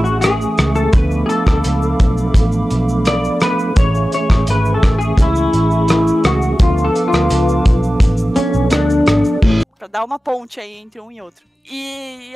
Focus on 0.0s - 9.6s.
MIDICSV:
0, 0, Header, 1, 7, 480
1, 0, Start_track
1, 0, Tempo, 706880
1, 638, Time_signature, 4, 2, 24, 8
1, 6541, End_track
2, 0, Start_track
2, 0, Title_t, "Analog synth pad"
2, 0, Program_c, 0, 89
2, 0, Note_on_c, 0, 57, 82
2, 0, Note_on_c, 0, 76, 76
2, 0, Note_on_c, 0, 80, 75
2, 0, Note_on_c, 0, 85, 88
2, 620, Note_off_c, 0, 76, 0
2, 621, Note_off_c, 0, 80, 0
2, 621, Note_off_c, 0, 85, 0
2, 633, Note_on_c, 0, 77, 78
2, 636, Note_on_c, 0, 83, 71
2, 638, Note_on_c, 0, 86, 87
2, 2536, Note_off_c, 0, 77, 0
2, 2537, Note_off_c, 0, 83, 0
2, 2539, Note_off_c, 0, 86, 0
2, 2560, Note_on_c, 0, 76, 75
2, 2565, Note_on_c, 0, 80, 76
2, 2566, Note_on_c, 0, 85, 88
2, 4450, Note_off_c, 0, 57, 0
2, 4460, Note_off_c, 0, 76, 0
2, 4462, Note_off_c, 0, 80, 0
2, 4462, Note_off_c, 0, 85, 0
2, 4476, Note_on_c, 0, 86, 88
2, 4477, Note_on_c, 0, 77, 76
2, 4479, Note_on_c, 0, 81, 69
2, 4480, Note_on_c, 0, 71, 77
2, 6377, Note_off_c, 0, 86, 0
2, 6378, Note_off_c, 0, 77, 0
2, 6379, Note_off_c, 0, 81, 0
2, 6380, Note_off_c, 0, 71, 0
2, 6541, End_track
3, 0, Start_track
3, 0, Title_t, "Clean electric guitar"
3, 0, Program_c, 1, 27
3, 27, Note_on_c, 1, 66, 81
3, 141, Note_off_c, 1, 66, 0
3, 144, Note_on_c, 1, 68, 92
3, 510, Note_off_c, 1, 68, 0
3, 513, Note_on_c, 1, 69, 94
3, 629, Note_off_c, 1, 69, 0
3, 629, Note_on_c, 1, 71, 100
3, 850, Note_off_c, 1, 71, 0
3, 855, Note_on_c, 1, 68, 70
3, 874, Note_off_c, 1, 68, 0
3, 876, Note_on_c, 1, 69, 103
3, 986, Note_off_c, 1, 69, 0
3, 994, Note_on_c, 1, 69, 85
3, 1689, Note_off_c, 1, 69, 0
3, 2086, Note_on_c, 1, 74, 114
3, 2305, Note_off_c, 1, 74, 0
3, 2325, Note_on_c, 1, 71, 96
3, 2568, Note_off_c, 1, 71, 0
3, 2571, Note_on_c, 1, 73, 104
3, 2807, Note_off_c, 1, 73, 0
3, 2815, Note_on_c, 1, 73, 100
3, 3053, Note_off_c, 1, 73, 0
3, 3058, Note_on_c, 1, 71, 97
3, 3212, Note_off_c, 1, 71, 0
3, 3221, Note_on_c, 1, 69, 82
3, 3359, Note_off_c, 1, 69, 0
3, 3384, Note_on_c, 1, 68, 89
3, 3535, Note_off_c, 1, 68, 0
3, 3543, Note_on_c, 1, 64, 91
3, 4223, Note_off_c, 1, 64, 0
3, 4254, Note_on_c, 1, 66, 82
3, 4469, Note_off_c, 1, 66, 0
3, 4493, Note_on_c, 1, 65, 91
3, 4648, Note_on_c, 1, 69, 89
3, 4650, Note_off_c, 1, 65, 0
3, 4807, Note_on_c, 1, 65, 79
3, 4808, Note_off_c, 1, 69, 0
3, 5255, Note_off_c, 1, 65, 0
3, 5675, Note_on_c, 1, 61, 100
3, 5915, Note_off_c, 1, 61, 0
3, 5918, Note_on_c, 1, 62, 114
3, 6371, Note_off_c, 1, 62, 0
3, 6398, Note_on_c, 1, 45, 73
3, 6520, Note_on_c, 1, 56, 59
3, 6541, Note_off_c, 1, 45, 0
3, 6541, Note_off_c, 1, 56, 0
3, 6541, End_track
4, 0, Start_track
4, 0, Title_t, "Tonewheel organ"
4, 0, Program_c, 2, 16
4, 0, Note_on_c, 2, 52, 64
4, 0, Note_on_c, 2, 57, 58
4, 0, Note_on_c, 2, 61, 59
4, 0, Note_on_c, 2, 68, 66
4, 602, Note_off_c, 2, 52, 0
4, 606, Note_off_c, 2, 57, 0
4, 612, Note_off_c, 2, 61, 0
4, 619, Note_off_c, 2, 68, 0
4, 621, Note_on_c, 2, 53, 62
4, 634, Note_on_c, 2, 59, 56
4, 641, Note_on_c, 2, 62, 56
4, 656, Note_on_c, 2, 69, 70
4, 2522, Note_off_c, 2, 53, 0
4, 2529, Note_off_c, 2, 59, 0
4, 2532, Note_off_c, 2, 62, 0
4, 2539, Note_off_c, 2, 69, 0
4, 2543, Note_on_c, 2, 52, 68
4, 2551, Note_on_c, 2, 57, 58
4, 2563, Note_on_c, 2, 61, 55
4, 2574, Note_on_c, 2, 68, 74
4, 4443, Note_off_c, 2, 52, 0
4, 4447, Note_off_c, 2, 57, 0
4, 4453, Note_off_c, 2, 61, 0
4, 4459, Note_off_c, 2, 68, 0
4, 4469, Note_on_c, 2, 53, 65
4, 4479, Note_on_c, 2, 59, 57
4, 4494, Note_on_c, 2, 62, 55
4, 4503, Note_on_c, 2, 69, 73
4, 6366, Note_off_c, 2, 53, 0
4, 6371, Note_off_c, 2, 59, 0
4, 6379, Note_off_c, 2, 62, 0
4, 6383, Note_off_c, 2, 69, 0
4, 6384, Note_on_c, 2, 68, 62
4, 6394, Note_on_c, 2, 61, 59
4, 6406, Note_on_c, 2, 64, 57
4, 6418, Note_on_c, 2, 57, 67
4, 6541, Note_off_c, 2, 57, 0
4, 6541, Note_off_c, 2, 61, 0
4, 6541, Note_off_c, 2, 64, 0
4, 6541, Note_off_c, 2, 68, 0
4, 6541, End_track
5, 0, Start_track
5, 0, Title_t, "Picked electric bass"
5, 0, Program_c, 3, 34
5, 0, Note_on_c, 3, 33, 93
5, 302, Note_off_c, 3, 33, 0
5, 398, Note_on_c, 3, 37, 88
5, 590, Note_off_c, 3, 37, 0
5, 635, Note_on_c, 3, 38, 101
5, 828, Note_off_c, 3, 38, 0
5, 998, Note_on_c, 3, 38, 95
5, 1094, Note_off_c, 3, 38, 0
5, 1121, Note_on_c, 3, 37, 83
5, 1312, Note_off_c, 3, 37, 0
5, 1361, Note_on_c, 3, 35, 94
5, 1552, Note_off_c, 3, 35, 0
5, 1591, Note_on_c, 3, 33, 94
5, 1786, Note_off_c, 3, 33, 0
5, 1844, Note_on_c, 3, 35, 94
5, 2225, Note_off_c, 3, 35, 0
5, 2559, Note_on_c, 3, 33, 101
5, 2751, Note_off_c, 3, 33, 0
5, 2920, Note_on_c, 3, 33, 102
5, 3015, Note_off_c, 3, 33, 0
5, 3045, Note_on_c, 3, 32, 100
5, 3234, Note_off_c, 3, 32, 0
5, 3282, Note_on_c, 3, 33, 84
5, 3472, Note_off_c, 3, 33, 0
5, 3517, Note_on_c, 3, 37, 92
5, 3709, Note_off_c, 3, 37, 0
5, 3761, Note_on_c, 3, 33, 97
5, 4144, Note_off_c, 3, 33, 0
5, 4243, Note_on_c, 3, 37, 86
5, 4433, Note_off_c, 3, 37, 0
5, 4480, Note_on_c, 3, 38, 105
5, 4671, Note_off_c, 3, 38, 0
5, 4846, Note_on_c, 3, 38, 104
5, 4939, Note_off_c, 3, 38, 0
5, 4964, Note_on_c, 3, 37, 88
5, 5154, Note_off_c, 3, 37, 0
5, 5202, Note_on_c, 3, 35, 88
5, 5392, Note_off_c, 3, 35, 0
5, 5434, Note_on_c, 3, 33, 94
5, 5628, Note_off_c, 3, 33, 0
5, 5803, Note_on_c, 3, 35, 92
5, 5897, Note_off_c, 3, 35, 0
5, 5922, Note_on_c, 3, 38, 97
5, 6113, Note_off_c, 3, 38, 0
5, 6161, Note_on_c, 3, 32, 85
5, 6256, Note_off_c, 3, 32, 0
5, 6401, Note_on_c, 3, 33, 106
5, 6541, Note_off_c, 3, 33, 0
5, 6541, End_track
6, 0, Start_track
6, 0, Title_t, "Muted picked electric bass strokes"
6, 5686, Note_on_c, 9, 29, 52
6, 5754, Note_off_c, 9, 29, 0
6, 6541, End_track
7, 0, Start_track
7, 0, Title_t, "Drums"
7, 34, Note_on_c, 9, 82, 46
7, 40, Note_off_c, 9, 82, 0
7, 40, Note_on_c, 9, 82, 47
7, 108, Note_off_c, 9, 82, 0
7, 148, Note_on_c, 9, 42, 74
7, 148, Note_on_c, 9, 82, 72
7, 159, Note_off_c, 9, 82, 0
7, 159, Note_on_c, 9, 82, 64
7, 163, Note_on_c, 9, 37, 83
7, 216, Note_off_c, 9, 42, 0
7, 226, Note_off_c, 9, 82, 0
7, 231, Note_off_c, 9, 37, 0
7, 280, Note_on_c, 9, 82, 50
7, 282, Note_off_c, 9, 82, 0
7, 282, Note_on_c, 9, 82, 52
7, 350, Note_off_c, 9, 82, 0
7, 391, Note_on_c, 9, 42, 43
7, 391, Note_on_c, 9, 82, 43
7, 397, Note_off_c, 9, 82, 0
7, 397, Note_on_c, 9, 82, 47
7, 399, Note_on_c, 9, 37, 90
7, 459, Note_off_c, 9, 42, 0
7, 465, Note_off_c, 9, 82, 0
7, 467, Note_off_c, 9, 37, 0
7, 510, Note_on_c, 9, 82, 46
7, 516, Note_off_c, 9, 82, 0
7, 516, Note_on_c, 9, 82, 44
7, 584, Note_off_c, 9, 82, 0
7, 630, Note_on_c, 9, 42, 72
7, 630, Note_on_c, 9, 82, 64
7, 632, Note_off_c, 9, 82, 0
7, 632, Note_on_c, 9, 82, 64
7, 634, Note_on_c, 9, 36, 111
7, 698, Note_off_c, 9, 42, 0
7, 700, Note_off_c, 9, 82, 0
7, 702, Note_off_c, 9, 36, 0
7, 754, Note_on_c, 9, 82, 42
7, 756, Note_off_c, 9, 82, 0
7, 756, Note_on_c, 9, 82, 47
7, 824, Note_off_c, 9, 82, 0
7, 877, Note_on_c, 9, 82, 46
7, 880, Note_off_c, 9, 82, 0
7, 880, Note_on_c, 9, 42, 45
7, 880, Note_on_c, 9, 82, 48
7, 948, Note_off_c, 9, 42, 0
7, 948, Note_off_c, 9, 82, 0
7, 995, Note_on_c, 9, 82, 40
7, 996, Note_off_c, 9, 82, 0
7, 996, Note_on_c, 9, 36, 74
7, 996, Note_on_c, 9, 82, 47
7, 1004, Note_on_c, 9, 37, 78
7, 1064, Note_off_c, 9, 36, 0
7, 1064, Note_off_c, 9, 82, 0
7, 1072, Note_off_c, 9, 37, 0
7, 1112, Note_on_c, 9, 82, 67
7, 1116, Note_off_c, 9, 82, 0
7, 1116, Note_on_c, 9, 42, 78
7, 1116, Note_on_c, 9, 82, 78
7, 1183, Note_off_c, 9, 42, 0
7, 1183, Note_off_c, 9, 82, 0
7, 1236, Note_on_c, 9, 82, 51
7, 1240, Note_off_c, 9, 82, 0
7, 1240, Note_on_c, 9, 82, 47
7, 1308, Note_off_c, 9, 82, 0
7, 1356, Note_on_c, 9, 42, 50
7, 1356, Note_on_c, 9, 82, 46
7, 1358, Note_on_c, 9, 36, 86
7, 1360, Note_off_c, 9, 82, 0
7, 1360, Note_on_c, 9, 82, 49
7, 1424, Note_off_c, 9, 42, 0
7, 1425, Note_off_c, 9, 36, 0
7, 1428, Note_off_c, 9, 82, 0
7, 1477, Note_on_c, 9, 82, 50
7, 1480, Note_off_c, 9, 82, 0
7, 1480, Note_on_c, 9, 82, 45
7, 1547, Note_off_c, 9, 82, 0
7, 1592, Note_on_c, 9, 36, 85
7, 1596, Note_on_c, 9, 82, 68
7, 1598, Note_off_c, 9, 82, 0
7, 1598, Note_on_c, 9, 42, 72
7, 1598, Note_on_c, 9, 82, 79
7, 1659, Note_off_c, 9, 36, 0
7, 1666, Note_off_c, 9, 42, 0
7, 1666, Note_off_c, 9, 82, 0
7, 1711, Note_on_c, 9, 82, 54
7, 1714, Note_off_c, 9, 82, 0
7, 1714, Note_on_c, 9, 82, 52
7, 1782, Note_off_c, 9, 82, 0
7, 1836, Note_on_c, 9, 82, 48
7, 1837, Note_off_c, 9, 82, 0
7, 1837, Note_on_c, 9, 42, 57
7, 1837, Note_on_c, 9, 82, 53
7, 1905, Note_off_c, 9, 42, 0
7, 1905, Note_off_c, 9, 82, 0
7, 1958, Note_on_c, 9, 82, 47
7, 1961, Note_off_c, 9, 82, 0
7, 1961, Note_on_c, 9, 82, 45
7, 2029, Note_off_c, 9, 82, 0
7, 2073, Note_on_c, 9, 42, 74
7, 2073, Note_on_c, 9, 82, 75
7, 2077, Note_off_c, 9, 82, 0
7, 2077, Note_on_c, 9, 82, 62
7, 2088, Note_on_c, 9, 37, 90
7, 2141, Note_off_c, 9, 42, 0
7, 2145, Note_off_c, 9, 82, 0
7, 2156, Note_off_c, 9, 37, 0
7, 2202, Note_on_c, 9, 82, 58
7, 2270, Note_off_c, 9, 82, 0
7, 2312, Note_on_c, 9, 42, 47
7, 2312, Note_on_c, 9, 82, 45
7, 2319, Note_off_c, 9, 82, 0
7, 2319, Note_on_c, 9, 82, 48
7, 2320, Note_on_c, 9, 37, 90
7, 2380, Note_off_c, 9, 42, 0
7, 2387, Note_off_c, 9, 82, 0
7, 2388, Note_off_c, 9, 37, 0
7, 2438, Note_on_c, 9, 82, 46
7, 2441, Note_off_c, 9, 82, 0
7, 2441, Note_on_c, 9, 82, 41
7, 2509, Note_off_c, 9, 82, 0
7, 2554, Note_on_c, 9, 42, 68
7, 2554, Note_on_c, 9, 82, 68
7, 2558, Note_off_c, 9, 82, 0
7, 2558, Note_on_c, 9, 36, 115
7, 2558, Note_on_c, 9, 82, 68
7, 2622, Note_off_c, 9, 42, 0
7, 2626, Note_off_c, 9, 36, 0
7, 2626, Note_off_c, 9, 82, 0
7, 2679, Note_on_c, 9, 82, 41
7, 2747, Note_off_c, 9, 82, 0
7, 2799, Note_on_c, 9, 42, 50
7, 2799, Note_on_c, 9, 82, 45
7, 2800, Note_off_c, 9, 82, 0
7, 2800, Note_on_c, 9, 82, 45
7, 2867, Note_off_c, 9, 42, 0
7, 2868, Note_off_c, 9, 82, 0
7, 2919, Note_on_c, 9, 36, 83
7, 2920, Note_on_c, 9, 82, 42
7, 2921, Note_off_c, 9, 82, 0
7, 2921, Note_on_c, 9, 82, 48
7, 2928, Note_on_c, 9, 37, 88
7, 2987, Note_off_c, 9, 36, 0
7, 2989, Note_off_c, 9, 82, 0
7, 2996, Note_off_c, 9, 37, 0
7, 3035, Note_on_c, 9, 42, 84
7, 3035, Note_on_c, 9, 82, 78
7, 3036, Note_off_c, 9, 82, 0
7, 3036, Note_on_c, 9, 82, 62
7, 3103, Note_off_c, 9, 42, 0
7, 3104, Note_off_c, 9, 82, 0
7, 3158, Note_on_c, 9, 82, 53
7, 3161, Note_off_c, 9, 82, 0
7, 3161, Note_on_c, 9, 82, 47
7, 3228, Note_off_c, 9, 82, 0
7, 3280, Note_on_c, 9, 36, 93
7, 3280, Note_on_c, 9, 42, 49
7, 3280, Note_on_c, 9, 82, 51
7, 3284, Note_off_c, 9, 82, 0
7, 3284, Note_on_c, 9, 82, 46
7, 3286, Note_on_c, 9, 37, 92
7, 3348, Note_off_c, 9, 36, 0
7, 3348, Note_off_c, 9, 42, 0
7, 3352, Note_off_c, 9, 82, 0
7, 3354, Note_off_c, 9, 37, 0
7, 3400, Note_on_c, 9, 82, 50
7, 3404, Note_off_c, 9, 82, 0
7, 3404, Note_on_c, 9, 82, 47
7, 3471, Note_off_c, 9, 82, 0
7, 3514, Note_on_c, 9, 36, 89
7, 3518, Note_on_c, 9, 42, 81
7, 3518, Note_on_c, 9, 82, 77
7, 3524, Note_off_c, 9, 82, 0
7, 3524, Note_on_c, 9, 82, 69
7, 3582, Note_off_c, 9, 36, 0
7, 3586, Note_off_c, 9, 42, 0
7, 3592, Note_off_c, 9, 82, 0
7, 3636, Note_on_c, 9, 82, 55
7, 3642, Note_off_c, 9, 82, 0
7, 3642, Note_on_c, 9, 82, 53
7, 3710, Note_off_c, 9, 82, 0
7, 3758, Note_on_c, 9, 42, 56
7, 3758, Note_on_c, 9, 82, 49
7, 3826, Note_off_c, 9, 42, 0
7, 3826, Note_off_c, 9, 82, 0
7, 3877, Note_on_c, 9, 82, 45
7, 3881, Note_off_c, 9, 82, 0
7, 3881, Note_on_c, 9, 82, 44
7, 3949, Note_off_c, 9, 82, 0
7, 3994, Note_on_c, 9, 42, 76
7, 3994, Note_on_c, 9, 82, 74
7, 4000, Note_off_c, 9, 82, 0
7, 4000, Note_on_c, 9, 82, 63
7, 4009, Note_on_c, 9, 37, 89
7, 4062, Note_off_c, 9, 42, 0
7, 4068, Note_off_c, 9, 82, 0
7, 4076, Note_off_c, 9, 37, 0
7, 4123, Note_on_c, 9, 82, 53
7, 4126, Note_off_c, 9, 82, 0
7, 4126, Note_on_c, 9, 82, 50
7, 4194, Note_off_c, 9, 82, 0
7, 4236, Note_on_c, 9, 42, 44
7, 4236, Note_on_c, 9, 82, 48
7, 4244, Note_off_c, 9, 82, 0
7, 4244, Note_on_c, 9, 37, 97
7, 4244, Note_on_c, 9, 82, 47
7, 4304, Note_off_c, 9, 42, 0
7, 4312, Note_off_c, 9, 37, 0
7, 4312, Note_off_c, 9, 82, 0
7, 4358, Note_on_c, 9, 82, 49
7, 4359, Note_off_c, 9, 82, 0
7, 4359, Note_on_c, 9, 82, 44
7, 4427, Note_off_c, 9, 82, 0
7, 4476, Note_on_c, 9, 82, 64
7, 4478, Note_off_c, 9, 82, 0
7, 4478, Note_on_c, 9, 42, 70
7, 4478, Note_on_c, 9, 82, 67
7, 4480, Note_on_c, 9, 36, 119
7, 4546, Note_off_c, 9, 42, 0
7, 4546, Note_off_c, 9, 82, 0
7, 4548, Note_off_c, 9, 36, 0
7, 4601, Note_on_c, 9, 82, 44
7, 4604, Note_off_c, 9, 82, 0
7, 4604, Note_on_c, 9, 82, 41
7, 4672, Note_off_c, 9, 82, 0
7, 4723, Note_on_c, 9, 42, 49
7, 4723, Note_on_c, 9, 82, 47
7, 4791, Note_off_c, 9, 42, 0
7, 4791, Note_off_c, 9, 82, 0
7, 4836, Note_on_c, 9, 82, 40
7, 4842, Note_off_c, 9, 82, 0
7, 4842, Note_on_c, 9, 82, 47
7, 4850, Note_on_c, 9, 37, 78
7, 4910, Note_off_c, 9, 82, 0
7, 4917, Note_off_c, 9, 37, 0
7, 4954, Note_on_c, 9, 82, 62
7, 4960, Note_off_c, 9, 82, 0
7, 4960, Note_on_c, 9, 42, 82
7, 4960, Note_on_c, 9, 82, 80
7, 5028, Note_off_c, 9, 42, 0
7, 5028, Note_off_c, 9, 82, 0
7, 5080, Note_on_c, 9, 82, 52
7, 5085, Note_off_c, 9, 82, 0
7, 5085, Note_on_c, 9, 82, 48
7, 5153, Note_off_c, 9, 82, 0
7, 5198, Note_on_c, 9, 42, 52
7, 5198, Note_on_c, 9, 82, 49
7, 5200, Note_on_c, 9, 36, 93
7, 5266, Note_off_c, 9, 42, 0
7, 5266, Note_off_c, 9, 82, 0
7, 5268, Note_off_c, 9, 36, 0
7, 5319, Note_on_c, 9, 82, 54
7, 5325, Note_off_c, 9, 82, 0
7, 5325, Note_on_c, 9, 82, 44
7, 5393, Note_off_c, 9, 82, 0
7, 5433, Note_on_c, 9, 36, 100
7, 5437, Note_on_c, 9, 42, 76
7, 5437, Note_on_c, 9, 82, 79
7, 5444, Note_off_c, 9, 82, 0
7, 5444, Note_on_c, 9, 82, 74
7, 5501, Note_off_c, 9, 36, 0
7, 5505, Note_off_c, 9, 42, 0
7, 5512, Note_off_c, 9, 82, 0
7, 5550, Note_on_c, 9, 82, 57
7, 5563, Note_off_c, 9, 82, 0
7, 5563, Note_on_c, 9, 82, 57
7, 5631, Note_off_c, 9, 82, 0
7, 5676, Note_on_c, 9, 42, 58
7, 5676, Note_on_c, 9, 82, 51
7, 5685, Note_off_c, 9, 82, 0
7, 5685, Note_on_c, 9, 82, 48
7, 5744, Note_off_c, 9, 42, 0
7, 5753, Note_off_c, 9, 82, 0
7, 5795, Note_on_c, 9, 82, 48
7, 5806, Note_off_c, 9, 82, 0
7, 5806, Note_on_c, 9, 82, 45
7, 5874, Note_off_c, 9, 82, 0
7, 5911, Note_on_c, 9, 42, 74
7, 5911, Note_on_c, 9, 82, 77
7, 5923, Note_off_c, 9, 82, 0
7, 5923, Note_on_c, 9, 82, 65
7, 5925, Note_on_c, 9, 37, 92
7, 5979, Note_off_c, 9, 42, 0
7, 5991, Note_off_c, 9, 82, 0
7, 5993, Note_off_c, 9, 37, 0
7, 6043, Note_on_c, 9, 82, 57
7, 6046, Note_off_c, 9, 82, 0
7, 6046, Note_on_c, 9, 82, 56
7, 6114, Note_off_c, 9, 82, 0
7, 6155, Note_on_c, 9, 42, 45
7, 6155, Note_on_c, 9, 82, 45
7, 6163, Note_on_c, 9, 37, 94
7, 6168, Note_off_c, 9, 82, 0
7, 6168, Note_on_c, 9, 82, 44
7, 6223, Note_off_c, 9, 42, 0
7, 6231, Note_off_c, 9, 37, 0
7, 6235, Note_off_c, 9, 82, 0
7, 6278, Note_on_c, 9, 82, 49
7, 6285, Note_off_c, 9, 82, 0
7, 6285, Note_on_c, 9, 82, 43
7, 6352, Note_off_c, 9, 82, 0
7, 6400, Note_on_c, 9, 36, 110
7, 6400, Note_on_c, 9, 49, 89
7, 6468, Note_off_c, 9, 36, 0
7, 6468, Note_off_c, 9, 49, 0
7, 6520, Note_on_c, 9, 82, 41
7, 6541, Note_off_c, 9, 82, 0
7, 6541, End_track
0, 0, End_of_file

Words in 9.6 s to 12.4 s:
para dar uma ponte aí entre um e outro. E